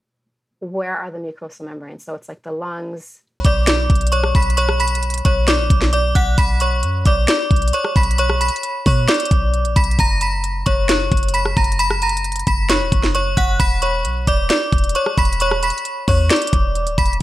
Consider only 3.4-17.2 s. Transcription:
3.45 808-style bass B1, synth bell D5 D6, kick, closed hi-hat
3.67 synth bell D5 D6, snare, closed hi-hat
3.90 808-style bass B1, kick, closed hi-hat
3.95 closed hi-hat
4.01 closed hi-hat
4.07 closed hi-hat
4.12 synth bell C#5 C#6, closed hi-hat
4.24 cross-stick
4.35 808-style bass B1, synth bell B5 B6, kick, closed hi-hat
4.42 closed hi-hat
4.50 closed hi-hat
4.57 synth bell C#5 C#6, closed hi-hat
4.69 cross-stick
4.80 synth bell B5 B6, closed hi-hat
4.88 closed hi-hat
4.95 closed hi-hat
5.03 closed hi-hat
5.10 closed hi-hat
5.14 closed hi-hat
5.18 closed hi-hat
5.25 808-style bass B1, synth bell C#5 C#6, kick, closed hi-hat
5.48 synth bell D5 D6, snare, closed hi-hat
5.59 808-style bass A#1
5.70 808-style bass B1, kick, closed hi-hat
5.82 snare
5.93 synth bell D5 D6, closed hi-hat
6.15 808-style bass B1, synth bell F#5 F#6, kick, closed hi-hat
6.38 808-style bass B1, synth bell B5 B6, kick, closed hi-hat
6.60 synth bell C#5 C#6, closed hi-hat
6.83 808-style bass F#2, closed hi-hat
7.05 808-style bass B1, synth bell D5 D6, kick, closed hi-hat
7.28 synth bell D5 D6, snare, closed hi-hat
7.51 808-style bass B1, kick, closed hi-hat
7.56 closed hi-hat
7.62 closed hi-hat
7.68 closed hi-hat
7.73 synth bell C#5 C#6, closed hi-hat
7.85 cross-stick
7.96 808-style bass B1, synth bell B5 B6, kick, closed hi-hat
8.03 closed hi-hat
8.11 closed hi-hat
8.18 synth bell C#5 C#6, closed hi-hat
8.30 cross-stick
8.41 synth bell B5 B6, closed hi-hat
8.48 closed hi-hat
8.56 closed hi-hat
8.63 closed hi-hat
8.86 808-style bass B2, synth bell C#5 C#6, kick, open hi-hat
9.08 synth bell D5 D6, snare, closed hi-hat
9.14 closed hi-hat
9.20 closed hi-hat
9.25 closed hi-hat
9.31 808-style bass B1, kick, closed hi-hat
9.54 closed hi-hat
9.65 808-style bass A#1, closed hi-hat
9.76 808-style bass B1, synth bell B5 B6, kick, closed hi-hat
9.84 closed hi-hat
9.91 closed hi-hat
9.99 808-style bass F#1, synth bell A#5 A#6, kick, closed hi-hat
10.21 synth bell B5 B6, closed hi-hat
10.44 closed hi-hat
10.66 808-style bass F#1, synth bell C#5 C#6, kick, closed hi-hat
10.89 synth bell C#5 C#6, snare, closed hi-hat
11.12 808-style bass F#1, kick, closed hi-hat
11.17 closed hi-hat
11.23 closed hi-hat
11.28 closed hi-hat
11.34 synth bell B5 B6, closed hi-hat
11.45 cross-stick
11.57 808-style bass F#1, synth bell A#5 A#6, kick, closed hi-hat
11.64 closed hi-hat
11.72 closed hi-hat
11.79 synth bell B5 B6, closed hi-hat
11.91 cross-stick
12.02 synth bell A#5 A#6, closed hi-hat
12.09 closed hi-hat
12.17 closed hi-hat
12.24 closed hi-hat
12.32 closed hi-hat
12.36 closed hi-hat
12.39 closed hi-hat
12.47 808-style bass F#1, synth bell B5 B6, kick, closed hi-hat
12.70 synth bell C#5 C#6, snare, closed hi-hat
12.81 808-style bass E1
12.92 808-style bass F#1, kick, closed hi-hat
13.03 snare
13.15 synth bell C#5 C#6, closed hi-hat
13.37 808-style bass F#1, synth bell F#5 F#6, kick, closed hi-hat
13.60 808-style bass E1, synth bell B5 B6, kick, closed hi-hat
13.82 synth bell C#5 C#6, closed hi-hat
14.05 808-style bass B1, closed hi-hat
14.27 808-style bass E1, synth bell D5 D6, kick, closed hi-hat
14.50 synth bell D5 D6, snare, closed hi-hat
14.72 808-style bass E1, kick, closed hi-hat
14.78 closed hi-hat
14.84 closed hi-hat
14.89 closed hi-hat
14.95 synth bell C#5 C#6, closed hi-hat
15.06 cross-stick
15.18 808-style bass E1, synth bell B5 B6, kick, closed hi-hat
15.25 closed hi-hat
15.33 closed hi-hat
15.40 synth bell C#5 C#6, closed hi-hat
15.51 cross-stick
15.63 synth bell B5 B6, closed hi-hat
15.70 closed hi-hat
15.78 closed hi-hat
15.85 closed hi-hat
16.08 808-style bass E2, synth bell C#5 C#6, kick, open hi-hat
16.30 synth bell D5 D6, snare, closed hi-hat
16.36 closed hi-hat
16.42 closed hi-hat
16.47 closed hi-hat
16.53 808-style bass E1, kick, closed hi-hat
16.75 closed hi-hat
16.87 808-style bass D1, closed hi-hat
16.98 808-style bass E1, synth bell B5 B6, kick, closed hi-hat
17.06 closed hi-hat
17.13 closed hi-hat

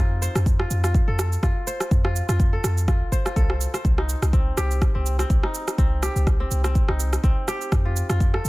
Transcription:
Already playing: 808-style bass F2, kora C4 D#4 F4 G4
0.22 kora C5, shaker
0.35 808-style bass F2, cross-stick, shaker
0.46 kick, shaker
0.59 kora F4, cross-stick
0.71 808-style bass F2, shaker
0.84 kora F4, cross-stick, shaker
0.94 kick, shaker
1.08 808-style bass F2, kora A4
1.19 cross-stick, shaker
1.32 shaker
1.43 808-style bass F2, kora F4, kick, cross-stick, shaker
1.67 kora C5, shaker
1.80 cross-stick, shaker
1.91 808-style bass F2, kick, shaker
2.04 kora F4, cross-stick
2.16 shaker
2.29 808-style bass F2, kora F4, cross-stick, shaker
2.40 kick, shaker
2.53 kora A4
2.64 808-style bass F2, cross-stick, shaker
2.77 shaker
2.88 kora F4, kick, cross-stick, shaker
3.01 808-style bass F1
3.12 kora C5, kick, shaker
3.25 kora F4, cross-stick, shaker
3.36 808-style bass C2, kora A4, kick, shaker
3.49 kora C5, cross-stick
3.61 shaker
3.74 kora C5, cross-stick, shaker
3.85 808-style bass C2, kick, shaker
3.98 kora D#4, cross-stick
4.09 shaker
4.22 808-style bass C2, cross-stick, shaker
4.33 kora C4, kick, shaker
4.57 808-style bass C2, kora G4, cross-stick, shaker
4.71 shaker
4.82 kick, cross-stick, shaker
4.95 808-style bass C2, kora C4
5.06 shaker
5.19 kora C4, cross-stick, shaker
5.30 808-style bass C2, kick, shaker
5.43 kora D#4, cross-stick
5.54 shaker
5.68 cross-stick, shaker
5.78 808-style bass C2, kora C4, kick, shaker
6.03 kora G4, cross-stick, shaker
6.16 808-style bass C2, shaker
6.27 kick, cross-stick, shaker
6.40 kora C4
6.51 808-style bass C2, shaker
6.64 kora C4, cross-stick, shaker
6.75 kick, shaker
6.88 808-style bass C2, kora D#4, cross-stick
7.00 shaker
7.13 cross-stick, shaker
7.24 808-style bass C2, kora C4, kick, shaker
7.48 kora G4, cross-stick, shaker
7.61 shaker
7.72 808-style bass F2, kick, cross-stick, shaker
7.85 kora F4
7.96 shaker
8.10 808-style bass F2, kora F4, cross-stick, shaker
8.20 kick, shaker
8.34 kora A4, cross-stick
8.45 808-style bass F2, shaker

